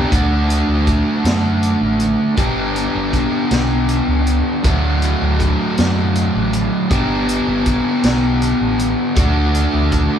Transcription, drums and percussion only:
0.12 kick loud
0.12 closed hi-hat medium
0.50 closed hi-hat medium
0.87 kick medium
0.87 closed hi-hat medium
1.25 snare loud
1.25 closed hi-hat medium
1.63 closed hi-hat medium
2.00 closed hi-hat medium
2.37 kick loud
2.37 closed hi-hat medium
2.76 closed hi-hat medium
3.13 kick medium
3.13 closed hi-hat medium
3.51 snare medium
3.51 closed hi-hat medium
3.89 closed hi-hat medium
4.27 closed hi-hat soft
4.64 kick loud
4.64 closed hi-hat medium
5.02 closed hi-hat medium
5.40 kick medium
5.40 closed hi-hat soft
5.78 snare loud
5.78 closed hi-hat medium
6.15 closed hi-hat medium
6.53 closed hi-hat medium
6.91 kick medium
6.91 closed hi-hat medium
7.29 closed hi-hat medium
7.66 kick medium
7.66 closed hi-hat medium
8.03 snare medium
8.03 closed hi-hat medium
8.42 closed hi-hat medium
8.79 closed hi-hat medium
9.16 kick loud
9.16 closed hi-hat medium
9.55 closed hi-hat medium
9.92 kick medium
9.92 closed hi-hat medium

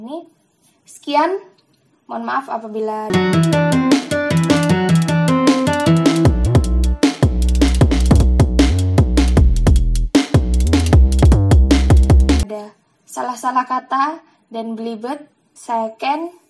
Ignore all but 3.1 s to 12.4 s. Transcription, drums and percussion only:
3.14 closed hi-hat medium
3.33 closed hi-hat medium
3.43 closed hi-hat medium
3.53 closed hi-hat medium
3.72 closed hi-hat medium
3.91 snare loud
3.91 closed hi-hat medium
4.11 closed hi-hat medium
4.31 closed hi-hat medium
4.37 closed hi-hat medium
4.43 closed hi-hat medium
4.50 snare medium
4.50 closed hi-hat medium
4.56 closed hi-hat medium
4.63 closed hi-hat medium
4.69 closed hi-hat medium
4.89 closed hi-hat medium
4.95 closed hi-hat medium
5.02 closed hi-hat medium
5.08 closed hi-hat medium
5.28 closed hi-hat medium
5.47 snare loud
5.47 closed hi-hat medium
5.67 closed hi-hat medium
5.73 closed hi-hat medium
5.80 closed hi-hat soft
5.86 closed hi-hat medium
5.97 closed hi-hat soft
6.06 snare loud
6.06 closed hi-hat medium
6.16 closed hi-hat medium
6.25 kick loud
6.25 closed hi-hat medium
6.45 closed hi-hat medium
6.55 kick loud
6.55 closed hi-hat medium
6.64 closed hi-hat medium
6.84 closed hi-hat medium
7.03 snare loud
7.03 closed hi-hat medium
7.23 kick loud
7.23 closed hi-hat medium
7.42 closed hi-hat medium
7.49 closed hi-hat medium
7.55 closed hi-hat medium
7.62 snare loud
7.62 closed hi-hat medium
7.68 closed hi-hat medium
7.75 closed hi-hat medium
7.81 kick loud
7.81 closed hi-hat medium
7.91 snare medium
8.00 closed hi-hat medium
8.00 open hi-hat medium
8.06 closed hi-hat medium
8.11 kick medium
8.11 closed hi-hat medium
8.15 closed hi-hat medium
8.20 closed hi-hat medium
8.40 kick medium
8.40 closed hi-hat medium
8.59 snare loud
8.59 closed hi-hat medium
8.79 closed hi-hat medium
8.98 kick loud
8.98 closed hi-hat medium
9.17 snare loud
9.17 closed hi-hat medium
9.28 closed hi-hat medium
9.37 kick loud
9.37 closed hi-hat medium
9.56 closed hi-hat medium
9.67 kick medium
9.67 closed hi-hat medium
9.76 closed hi-hat medium
9.95 closed hi-hat medium
10.15 snare loud
10.15 closed hi-hat medium
10.34 kick loud
10.34 closed hi-hat medium
10.54 closed hi-hat medium
10.60 closed hi-hat medium
10.67 closed hi-hat medium
10.73 snare loud
10.73 closed hi-hat medium
10.80 closed hi-hat medium
10.86 closed hi-hat medium
10.93 kick loud
10.93 closed hi-hat medium
11.12 closed hi-hat medium
11.19 kick loud
11.19 closed hi-hat medium
11.25 closed hi-hat medium
11.32 closed hi-hat medium
11.51 kick medium
11.51 closed hi-hat medium
11.71 snare loud
11.71 closed hi-hat medium
11.90 kick loud
11.90 closed hi-hat medium
11.97 closed hi-hat medium
12.03 closed hi-hat soft
12.10 kick medium
12.10 closed hi-hat medium
12.20 closed hi-hat soft
12.29 snare loud
12.29 closed hi-hat medium
12.40 closed hi-hat medium

